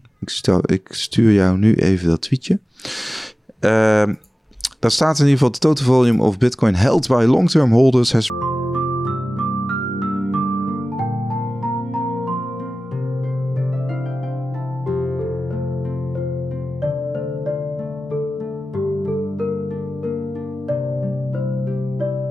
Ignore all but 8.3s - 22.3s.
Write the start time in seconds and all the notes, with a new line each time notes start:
Already playing: F2 A3 C4 F4 G4 C5 D6
8.40 C3 C6
8.73 C4 D6
9.04 G2 G3 D4 A#4 E6
9.36 A#3 D6
9.69 G3 F6
10.02 A#3 E6
10.33 D3 D6
10.67 A#3
10.92 A5
10.97 A#2 F3 C4 A#4 G5
11.30 C4 A5
11.63 A#3 A#5
11.94 C4 A#5
12.27 F3 C6
12.59 C4
12.91 C3
13.23 C5
13.56 C3 D5
13.73 E5
13.89 E4 F5
14.06 G5
14.23 C4 G5
14.54 E4 A5
14.86 F2 G4
15.19 C3 A4
15.51 A3 C5
15.85 C4
16.15 F4 C5
16.51 C4
16.82 D3 D5
17.14 A3 C5
17.46 F4 D5
17.79 A3
18.10 D3 A4
18.40 A3
18.73 G2 G4
19.05 D3 A4
19.38 A#3 A#4
19.70 D4
20.03 A#3 A#4
20.35 D4
20.68 C3 D5
21.02 G3
21.33 E4 C5
21.67 G4
21.99 E4 D5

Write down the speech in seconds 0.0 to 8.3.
Ik, stel, ik stuur jou nu even dat tweetje. Ehm, daar staat in ieder geval: de total volume of Bitcoin held by long-term holders has